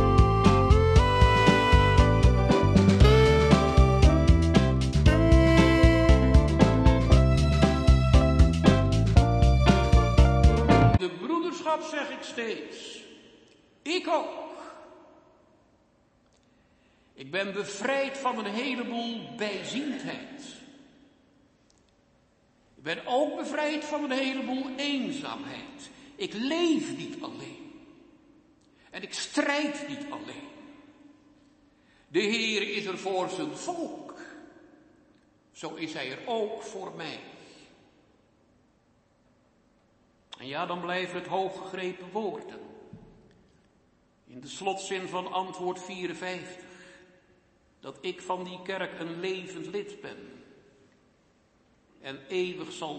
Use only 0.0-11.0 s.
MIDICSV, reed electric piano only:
0, 0, Header, 1, 2, 480
1, 0, Start_track
1, 0, Key_signature, 0, "major"
1, 0, Tempo, 512821
1, 900, Time_signature, 4, 2, 24, 8
1, 10280, End_track
2, 0, Start_track
2, 0, Title_t, "Reed electric piano"
2, 0, Program_c, 0, 4
2, 0, Note_on_c, 0, 57, 71
2, 0, Note_on_c, 0, 60, 66
2, 0, Note_on_c, 0, 65, 73
2, 0, Note_on_c, 0, 72, 83
2, 280, Note_off_c, 0, 57, 0
2, 280, Note_off_c, 0, 60, 0
2, 283, Note_off_c, 0, 65, 0
2, 285, Note_off_c, 0, 72, 0
2, 412, Note_on_c, 0, 57, 74
2, 417, Note_on_c, 0, 60, 71
2, 420, Note_on_c, 0, 65, 67
2, 421, Note_on_c, 0, 72, 85
2, 756, Note_off_c, 0, 57, 0
2, 759, Note_off_c, 0, 60, 0
2, 760, Note_off_c, 0, 65, 0
2, 760, Note_off_c, 0, 72, 0
2, 893, Note_on_c, 0, 59, 71
2, 894, Note_on_c, 0, 62, 63
2, 897, Note_on_c, 0, 43, 63
2, 898, Note_on_c, 0, 67, 66
2, 902, Note_on_c, 0, 74, 84
2, 1236, Note_off_c, 0, 59, 0
2, 1237, Note_off_c, 0, 62, 0
2, 1239, Note_off_c, 0, 67, 0
2, 1241, Note_off_c, 0, 74, 0
2, 1383, Note_on_c, 0, 58, 59
2, 1383, Note_on_c, 0, 67, 68
2, 1387, Note_on_c, 0, 62, 68
2, 1393, Note_on_c, 0, 74, 79
2, 1439, Note_off_c, 0, 58, 0
2, 1440, Note_on_c, 0, 59, 71
2, 1581, Note_off_c, 0, 43, 0
2, 1721, Note_off_c, 0, 67, 0
2, 1723, Note_off_c, 0, 62, 0
2, 1726, Note_off_c, 0, 74, 0
2, 1750, Note_off_c, 0, 59, 0
2, 1858, Note_on_c, 0, 62, 82
2, 1861, Note_on_c, 0, 59, 87
2, 1862, Note_on_c, 0, 67, 79
2, 1868, Note_on_c, 0, 74, 99
2, 2199, Note_off_c, 0, 62, 0
2, 2200, Note_off_c, 0, 59, 0
2, 2201, Note_off_c, 0, 67, 0
2, 2204, Note_off_c, 0, 74, 0
2, 2333, Note_on_c, 0, 59, 88
2, 2334, Note_on_c, 0, 62, 79
2, 2337, Note_on_c, 0, 67, 85
2, 2337, Note_on_c, 0, 72, 78
2, 2396, Note_off_c, 0, 72, 0
2, 2396, Note_on_c, 0, 74, 93
2, 2676, Note_off_c, 0, 59, 0
2, 2677, Note_off_c, 0, 62, 0
2, 2678, Note_off_c, 0, 67, 0
2, 2708, Note_off_c, 0, 74, 0
2, 2810, Note_on_c, 0, 48, 62
2, 2810, Note_on_c, 0, 60, 69
2, 2810, Note_on_c, 0, 67, 64
2, 2811, Note_on_c, 0, 64, 60
2, 2815, Note_on_c, 0, 75, 62
2, 2875, Note_off_c, 0, 75, 0
2, 2875, Note_on_c, 0, 76, 77
2, 3154, Note_off_c, 0, 67, 0
2, 3155, Note_off_c, 0, 60, 0
2, 3155, Note_off_c, 0, 64, 0
2, 3187, Note_off_c, 0, 76, 0
2, 3291, Note_on_c, 0, 60, 78
2, 3297, Note_on_c, 0, 67, 66
2, 3298, Note_on_c, 0, 64, 65
2, 3299, Note_on_c, 0, 76, 86
2, 3497, Note_off_c, 0, 48, 0
2, 3635, Note_off_c, 0, 60, 0
2, 3638, Note_off_c, 0, 64, 0
2, 3638, Note_off_c, 0, 67, 0
2, 3639, Note_off_c, 0, 76, 0
2, 3768, Note_on_c, 0, 60, 78
2, 3769, Note_on_c, 0, 67, 69
2, 3772, Note_on_c, 0, 64, 72
2, 3775, Note_on_c, 0, 75, 67
2, 3832, Note_on_c, 0, 76, 82
2, 3835, Note_off_c, 0, 75, 0
2, 4113, Note_off_c, 0, 60, 0
2, 4114, Note_off_c, 0, 67, 0
2, 4115, Note_off_c, 0, 64, 0
2, 4145, Note_off_c, 0, 76, 0
2, 4255, Note_on_c, 0, 64, 65
2, 4257, Note_on_c, 0, 60, 75
2, 4260, Note_on_c, 0, 67, 72
2, 4260, Note_on_c, 0, 76, 83
2, 4596, Note_off_c, 0, 64, 0
2, 4598, Note_off_c, 0, 60, 0
2, 4599, Note_off_c, 0, 67, 0
2, 4599, Note_off_c, 0, 76, 0
2, 4734, Note_on_c, 0, 64, 65
2, 4739, Note_on_c, 0, 60, 70
2, 4739, Note_on_c, 0, 75, 67
2, 4740, Note_on_c, 0, 45, 61
2, 4740, Note_on_c, 0, 69, 65
2, 4797, Note_off_c, 0, 75, 0
2, 4798, Note_on_c, 0, 76, 76
2, 5076, Note_off_c, 0, 64, 0
2, 5078, Note_off_c, 0, 60, 0
2, 5079, Note_off_c, 0, 69, 0
2, 5108, Note_off_c, 0, 76, 0
2, 5218, Note_on_c, 0, 64, 64
2, 5222, Note_on_c, 0, 60, 72
2, 5225, Note_on_c, 0, 69, 66
2, 5225, Note_on_c, 0, 76, 86
2, 5422, Note_off_c, 0, 45, 0
2, 5558, Note_off_c, 0, 64, 0
2, 5560, Note_off_c, 0, 60, 0
2, 5562, Note_off_c, 0, 69, 0
2, 5562, Note_off_c, 0, 76, 0
2, 5698, Note_on_c, 0, 60, 90
2, 5699, Note_on_c, 0, 64, 85
2, 5699, Note_on_c, 0, 69, 86
2, 5702, Note_on_c, 0, 76, 102
2, 6038, Note_off_c, 0, 60, 0
2, 6039, Note_off_c, 0, 64, 0
2, 6039, Note_off_c, 0, 69, 0
2, 6040, Note_off_c, 0, 76, 0
2, 6171, Note_on_c, 0, 60, 91
2, 6174, Note_on_c, 0, 64, 84
2, 6180, Note_on_c, 0, 69, 83
2, 6182, Note_on_c, 0, 75, 81
2, 6236, Note_on_c, 0, 76, 104
2, 6238, Note_off_c, 0, 75, 0
2, 6514, Note_off_c, 0, 60, 0
2, 6516, Note_off_c, 0, 64, 0
2, 6519, Note_off_c, 0, 69, 0
2, 6547, Note_off_c, 0, 76, 0
2, 6644, Note_on_c, 0, 60, 90
2, 6648, Note_on_c, 0, 64, 80
2, 6650, Note_on_c, 0, 48, 76
2, 6650, Note_on_c, 0, 67, 78
2, 6652, Note_on_c, 0, 75, 77
2, 6709, Note_on_c, 0, 76, 93
2, 6713, Note_off_c, 0, 75, 0
2, 6991, Note_off_c, 0, 60, 0
2, 6993, Note_off_c, 0, 64, 0
2, 6994, Note_off_c, 0, 67, 0
2, 7024, Note_off_c, 0, 76, 0
2, 7136, Note_on_c, 0, 64, 79
2, 7140, Note_on_c, 0, 60, 90
2, 7144, Note_on_c, 0, 67, 79
2, 7144, Note_on_c, 0, 76, 97
2, 7336, Note_off_c, 0, 48, 0
2, 7477, Note_off_c, 0, 64, 0
2, 7479, Note_off_c, 0, 60, 0
2, 7481, Note_off_c, 0, 67, 0
2, 7481, Note_off_c, 0, 76, 0
2, 7619, Note_on_c, 0, 60, 96
2, 7620, Note_on_c, 0, 64, 83
2, 7627, Note_on_c, 0, 74, 85
2, 7628, Note_on_c, 0, 67, 86
2, 7680, Note_off_c, 0, 74, 0
2, 7687, Note_on_c, 0, 76, 103
2, 7958, Note_off_c, 0, 60, 0
2, 7959, Note_off_c, 0, 64, 0
2, 7963, Note_off_c, 0, 67, 0
2, 7992, Note_off_c, 0, 76, 0
2, 8096, Note_on_c, 0, 60, 88
2, 8096, Note_on_c, 0, 64, 80
2, 8098, Note_on_c, 0, 67, 86
2, 8098, Note_on_c, 0, 75, 82
2, 8156, Note_off_c, 0, 75, 0
2, 8158, Note_on_c, 0, 76, 98
2, 8437, Note_off_c, 0, 60, 0
2, 8437, Note_off_c, 0, 64, 0
2, 8438, Note_off_c, 0, 67, 0
2, 8468, Note_off_c, 0, 76, 0
2, 8571, Note_on_c, 0, 61, 72
2, 8575, Note_on_c, 0, 46, 76
2, 8575, Note_on_c, 0, 65, 76
2, 8577, Note_on_c, 0, 70, 79
2, 8581, Note_on_c, 0, 77, 95
2, 8632, Note_on_c, 0, 62, 86
2, 8633, Note_off_c, 0, 61, 0
2, 8917, Note_off_c, 0, 65, 0
2, 8917, Note_off_c, 0, 70, 0
2, 8919, Note_off_c, 0, 77, 0
2, 8945, Note_off_c, 0, 62, 0
2, 9053, Note_on_c, 0, 62, 87
2, 9053, Note_on_c, 0, 65, 84
2, 9057, Note_on_c, 0, 70, 82
2, 9058, Note_on_c, 0, 77, 100
2, 9260, Note_off_c, 0, 46, 0
2, 9395, Note_off_c, 0, 65, 0
2, 9396, Note_off_c, 0, 62, 0
2, 9398, Note_off_c, 0, 70, 0
2, 9398, Note_off_c, 0, 77, 0
2, 9526, Note_on_c, 0, 62, 89
2, 9527, Note_on_c, 0, 65, 80
2, 9529, Note_on_c, 0, 70, 83
2, 9529, Note_on_c, 0, 76, 82
2, 9592, Note_off_c, 0, 76, 0
2, 9595, Note_on_c, 0, 77, 100
2, 9872, Note_off_c, 0, 62, 0
2, 9873, Note_off_c, 0, 65, 0
2, 9873, Note_off_c, 0, 70, 0
2, 9906, Note_off_c, 0, 77, 0
2, 10000, Note_on_c, 0, 62, 91
2, 10001, Note_on_c, 0, 70, 79
2, 10002, Note_on_c, 0, 65, 83
2, 10008, Note_on_c, 0, 76, 75
2, 10059, Note_on_c, 0, 77, 99
2, 10071, Note_off_c, 0, 76, 0
2, 10280, Note_off_c, 0, 62, 0
2, 10280, Note_off_c, 0, 65, 0
2, 10280, Note_off_c, 0, 70, 0
2, 10280, Note_off_c, 0, 77, 0
2, 10280, End_track
0, 0, End_of_file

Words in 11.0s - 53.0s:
de broederschap zeg ik steeds, ik ook. Ik ben bevrijd van een heleboel bijziendheid. Ik ben ook bevrijd van een heleboel eenzaamheid. Ik leef niet alleen. En ik strijd niet alleen. De Heer is er voor zijn volk. Zo is Hij er ook voor mij. En ja, dan blijven het hooggegrepen woorden. In de slotzin van antwoord 54. Dat ik van die kerk een levend lid ben. En eeuwig zal